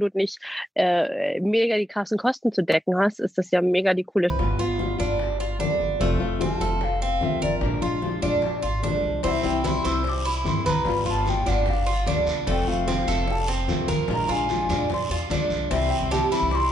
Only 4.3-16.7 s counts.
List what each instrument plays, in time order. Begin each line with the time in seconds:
Already playing: cuban tres B4
4.38 upright bass G1, nylon-string guitar G3 B3 F4, high bongo, high conga
4.58 upright bass G1, nylon-string guitar B3 F4, cuban tres F4, high bongo, high conga
4.79 nylon-string guitar G3 B3 F4, high bongo, high conga
4.99 upright bass G1, nylon-string guitar B3 F4, cuban tres D4, high bongo, high conga, low conga
5.19 muted nylon-string guitar stroke, high bongo, high conga
5.39 cuban tres F4, high bongo, high conga
5.58 upright bass D2, nylon-string guitar G3 B3 F4, cuban tres D4, high bongo, low bongo, high conga
5.80 upright bass G1, high conga
6.00 upright bass F1, nylon-string guitar C3 F3 A3 C4 F4, cuban tres A3, high bongo, high conga
6.20 upright bass F1, nylon-string guitar F3 A3 C4 F4, high bongo, high conga
6.40 nylon-string guitar F3 A3 C4 F4, cuban tres C4, flute A5, high bongo, high conga
6.60 upright bass F1, nylon-string guitar F3 A3 C4 F4, cuban tres A4, high bongo, high conga
6.81 flute F5, muted nylon-string guitar stroke, high bongo, high conga
7.01 cuban tres C4, flute F5, high bongo, high conga
7.21 upright bass C2, nylon-string guitar F3 A3 C4 F4, flute E5, high bongo, low bongo, high conga
7.42 upright bass G1, cuban tres A#4, flute D5, high conga
7.61 upright bass A#1, nylon-string guitar F3 G#3 D4 F4, high bongo, high conga
7.81 upright bass A#1, nylon-string guitar G#3 D4 F4, cuban tres F4, high bongo, high conga
8.02 nylon-string guitar F3 G#3 D4 F4, high bongo, high conga
8.22 upright bass A#1, nylon-string guitar G#3 D4 F4, cuban tres D4, high bongo, high conga, low conga
8.42 muted nylon-string guitar stroke, high bongo, high conga
8.62 upright bass G#1, cuban tres F4, high bongo, high conga
8.83 upright bass A#1, nylon-string guitar F3 G#3 D4 F4, cuban tres D4, high bongo, low bongo, high conga
9.04 upright bass C2, high conga
9.23 upright bass C2, nylon-string guitar C3 E3 G3 C4 E4, cuban tres C4, flute F#5, high bongo, high conga, long guiro
9.31 flute E5
9.43 upright bass C2, nylon-string guitar E3 G3 C4 E4, flute G5, high bongo, high conga
9.64 nylon-string guitar E3 G3 C4 E4, cuban tres E4, flute C6, high bongo, high conga, short guiro
9.84 upright bass C2, nylon-string guitar E3 G3 C4 E4, cuban tres C5, flute E6, high bongo, high conga, short guiro
10.04 muted nylon-string guitar stroke, high bongo, long guiro
10.09 flute D6
10.25 cuban tres E4, flute B5, high bongo, high conga
10.44 upright bass G2, nylon-string guitar E3 G3 C4 E4, flute C6, high bongo, low bongo, high conga, short guiro
10.65 upright bass C2, cuban tres B4, flute A#5, high conga, short guiro
10.85 upright bass G1, nylon-string guitar G3 B3 F4, high bongo, high conga, long guiro
10.90 flute B5
11.05 upright bass G1, nylon-string guitar B3 F4, cuban tres F4, flute A5, high bongo, high conga
11.26 nylon-string guitar G3 B3 F4, flute G5, high bongo, high conga, short guiro
11.46 upright bass G1, nylon-string guitar B3 F4, cuban tres D4, flute F#5, high bongo, high conga, low conga, short guiro
11.66 flute F5, muted nylon-string guitar stroke, high bongo, high conga, low conga, long guiro
11.86 cuban tres F4, high bongo, high conga
12.06 upright bass D2, nylon-string guitar G3 B3 F4, cuban tres D4, high bongo, low bongo, high conga, short guiro
12.27 upright bass C2, high conga, short guiro
12.47 upright bass F1, nylon-string guitar C3 F3 A3 C4 F4, cuban tres A3, flute G5, high bongo, high conga, long guiro
12.67 upright bass F1, nylon-string guitar F3 A3 C4 F4, flute F5, high bongo, high conga
12.87 nylon-string guitar F3 A3 C4 F4, cuban tres C4, high bongo, high conga, short guiro
13.07 upright bass F1, nylon-string guitar F3 A3 C4 F4, cuban tres A4, high bongo, short guiro
13.27 muted nylon-string guitar stroke, high bongo, high conga, long guiro
13.32 flute A5
13.48 cuban tres C4, high bongo, high conga
13.68 upright bass C2, nylon-string guitar F3 A3 C4 F4, high bongo, low bongo, high conga, short guiro
13.88 upright bass G1, cuban tres A#4, high conga, short guiro
14.08 upright bass A#1, nylon-string guitar F3 G#3 D4 F4, high bongo, high conga, long guiro
14.13 flute A#5
14.28 upright bass A#1, nylon-string guitar G#3 D4 F4, cuban tres F4, flute G#5, high bongo, high conga
14.49 nylon-string guitar F3 G#3 D4 F4, high bongo, high conga, short guiro
14.69 upright bass A#1, nylon-string guitar G#3 D4 F4, cuban tres D4, high bongo, high conga, low conga, short guiro
14.90 flute C6, muted nylon-string guitar stroke, high bongo, high conga, low conga, long guiro
15.10 upright bass E2, cuban tres F4, high bongo, high conga
15.30 upright bass D2, nylon-string guitar F3 G#3 D4 F4, cuban tres D4, high bongo, low bongo, high conga, short guiro
15.50 upright bass C2, high conga, short guiro
15.71 upright bass C2, nylon-string guitar C3 E3 G3 C4 E4, cuban tres C4, flute E5, high bongo, high conga, long guiro
15.90 flute G5, high conga
16.01 upright bass C2
16.11 nylon-string guitar E3 G3 C4 E4, cuban tres G4, flute A5, high bongo, high conga, short guiro
16.31 nylon-string guitar E3 G3 C4 E4, cuban tres E4, flute B5, high bongo, high conga, short guiro
16.41 upright bass C2
16.51 flute C6 D6, muted nylon-string guitar stroke, high bongo, high conga, long guiro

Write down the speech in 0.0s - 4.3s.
du nicht äh, mega die krassen Kosten zu decken hast, ist das ja mega die coole